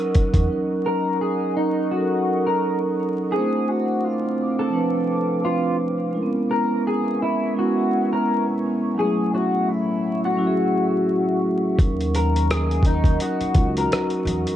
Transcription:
0.00 0.30 F#3 medium
0.00 0.31 C#4 medium
0.00 0.32 D#4 medium
0.00 0.32 A#4 loud
0.00 0.46 A#4 medium
0.00 0.46 D#5 medium
0.00 0.46 F#5 medium
0.00 0.44 C#6 medium
0.14 kick medium
0.14 closed hi-hat medium
0.34 0.47 E2 medium
0.34 kick medium
0.34 closed hi-hat soft
0.48 1.71 F#3 medium
0.48 1.72 C#4 medium
0.48 1.73 D#4 medium
0.48 3.28 A#4 medium
0.48 3.28 D#5 medium
0.48 3.28 F#5 medium
0.48 3.28 C#6 medium
0.52 1.74 A#4 medium
0.86 1.17 A#4 medium
1.21 1.52 G#4 medium
1.57 1.87 D#4 medium
1.90 3.13 F#3 medium
1.90 3.14 C#4 medium
1.90 3.15 D#4 medium
1.90 2.43 F#4 medium
1.94 2.00 A4 medium
2.01 3.19 A#4 medium
2.47 2.78 A#4 medium
3.30 4.54 C4 medium
3.30 6.11 C4 medium
3.30 4.55 D4 medium
3.30 3.38 E4 medium
3.30 3.68 G#4 medium
3.30 6.11 F5 medium
3.30 6.11 D6 medium
3.34 4.57 A3 medium
3.34 4.56 C5 medium
3.68 4.04 F#4 medium
4.04 4.55 F4 medium
4.59 5.40 A4 medium
4.70 5.94 F3 medium
4.70 5.95 C4 medium
4.70 5.96 D4 medium
4.75 5.97 B4 medium
5.45 5.76 F4 medium
6.11 7.36 G#3 medium
6.11 8.93 B3 medium
6.11 7.36 C#4 medium
6.11 7.37 E4 medium
6.11 8.93 E5 medium
6.11 8.93 G#5 medium
6.11 14.55 C#6 medium
6.16 6.22 A#4 medium
6.23 7.41 B3 medium
6.51 6.82 A#4 medium
6.87 7.18 G#4 medium
7.22 7.53 E4 medium
7.53 8.77 G#3 medium
7.53 8.78 C#4 medium
7.53 8.79 E4 medium
7.58 8.80 B3 medium
7.58 8.09 F#4 medium
8.13 8.43 A#4 medium
8.94 10.18 F#3 medium
8.94 11.76 A3 medium
8.94 10.19 C#4 medium
8.94 10.20 E4 medium
8.94 11.76 E5 medium
8.94 11.76 F#5 medium
8.99 10.21 A3 medium
8.99 9.29 G#4 medium
9.34 9.69 F#4 medium
9.69 10.20 E4 medium
10.25 11.76 F#4 medium
10.36 11.60 F#3 medium
10.36 11.60 C#4 medium
10.36 11.61 E4 medium
10.40 10.46 F#4 medium
10.47 11.65 G#4 loud
11.76 13.16 D#2 loud
11.76 13.00 F#3 medium
11.76 13.01 C#4 medium
11.76 13.02 D#4 medium
11.76 14.55 A#4 medium
11.76 14.55 D#5 medium
11.76 14.55 F#5 medium
11.76 kick loud
11.76 closed hi-hat medium
11.81 13.03 A#4 medium
12.01 closed hi-hat soft
12.15 12.47 A#4 medium
12.15 closed hi-hat medium
12.36 closed hi-hat soft
12.51 12.82 G#4 medium
12.51 cross-stick loud
12.51 closed hi-hat medium
12.71 closed hi-hat soft
12.83 13.17 D#4 medium
12.83 kick medium
12.83 closed hi-hat medium
13.04 kick medium
13.04 closed hi-hat soft
13.18 14.42 F#3 medium
13.18 14.43 C#4 medium
13.18 14.43 D#4 medium
13.18 closed hi-hat medium
13.22 13.73 F#4 medium
13.22 14.44 F#4 medium
13.40 muted upright bass stroke soft
13.40 closed hi-hat soft
13.55 13.85 C#2 medium
13.55 kick medium
13.55 closed hi-hat medium
13.77 14.08 A#4 medium
13.77 closed hi-hat medium
13.92 cross-stick loud
13.92 closed hi-hat medium
14.10 closed hi-hat soft
14.25 14.43 E2 medium
14.25 closed hi-hat medium
14.47 closed hi-hat soft

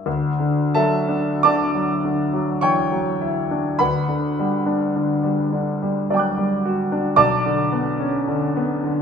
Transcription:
0.06 3.76 D2 soft
0.40 0.96 D3 soft
0.75 1.31 F#3 soft
0.75 1.40 A4 soft
0.75 1.40 E5 medium
0.75 1.43 A5 medium
1.09 1.62 D4 soft
1.43 1.93 D3 soft
1.43 2.60 D5 medium
1.43 2.60 A5 medium
1.43 2.63 D6 medium
1.74 2.22 F#3 soft
2.04 2.51 D3 soft
2.33 2.80 F#3 soft
2.61 2.92 E3 soft
2.61 3.76 C#5 medium
2.61 3.76 G5 medium
2.61 3.79 C#6 medium
2.91 3.39 F#3 soft
3.21 3.68 E4 soft
3.51 3.80 D4 soft
3.79 7.15 D2 soft
3.79 6.61 B4 medium
3.79 6.61 F#5 medium
3.79 6.64 B5 medium
4.08 4.55 D3 soft
4.39 4.85 G3 soft
4.66 5.13 D4 soft
4.96 5.42 D3 soft
5.23 5.70 G3 soft
5.52 5.98 D3 soft
5.82 6.27 G3 soft
6.10 6.38 F#3 soft
6.10 7.15 D5 soft
6.14 7.17 G5 soft
6.14 7.15 D6 soft
6.19 7.19 F#6 soft
6.37 6.81 G3 soft
6.65 7.08 F#4 soft
6.92 7.19 D4 soft
7.16 9.02 B1 medium
7.16 9.02 D5 medium
7.16 9.02 A5 medium
7.16 9.02 D6 medium
7.45 7.89 D3 soft
7.72 8.16 B3 soft
7.99 8.44 C#4 soft
8.28 8.71 D3 soft
8.56 9.00 B3 soft
8.84 9.02 D3 soft

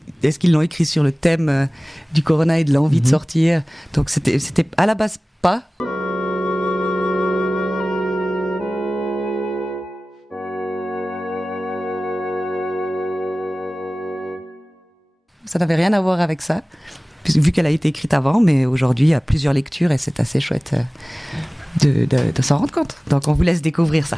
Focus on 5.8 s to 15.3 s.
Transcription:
5.85 8.56 C#2 medium
5.85 8.60 F#3 medium
5.85 8.56 F#4 medium
5.85 8.59 A#4 medium
5.85 7.82 C#6 loud
7.80 8.61 A#5 medium
8.58 9.78 C#2 soft
8.58 9.80 G#3 soft
8.58 9.78 F4 soft
8.58 9.78 B4 soft
8.58 10.01 G#5 medium
10.31 14.35 F#2 medium
10.31 14.36 A#3 soft
10.31 14.36 F#4 soft
10.31 14.35 C#5 soft
10.31 14.36 F#5 medium

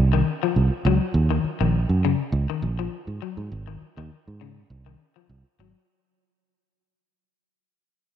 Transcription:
0.00 0.21 C2 loud
0.13 0.29 D#3 medium
0.43 0.59 F3 medium
0.56 0.69 C2 medium
0.85 0.98 C#2 loud
0.85 1.03 F#3 medium
1.14 1.39 D#2 loud
1.30 1.47 D#3 medium
1.44 muted fingered electric bass stroke soft
1.60 1.85 A#1 medium
1.60 1.77 D#3 medium
1.89 2.14 F#2 medium
2.05 2.21 C#3 medium
2.32 2.46 C#2 loud
2.50 2.66 D#3 medium
2.62 2.87 A#1 loud
2.79 2.95 F3 medium
3.07 3.19 G#2 medium
3.22 3.38 F#3 medium
3.37 3.49 G#2 medium
3.52 3.76 G#1 loud
3.67 3.84 D#3 medium
3.82 muted fingered electric bass stroke soft
3.97 4.09 D#2 loud
3.97 4.14 D#3 medium
4.28 4.63 G#2 medium
4.41 4.57 C#3 medium
4.70 4.94 C2 medium
4.86 5.02 D#3 medium
5.16 5.32 F3 medium
5.29 5.42 C2 medium
5.59 5.72 G#1 loud
5.59 5.76 F#3 medium

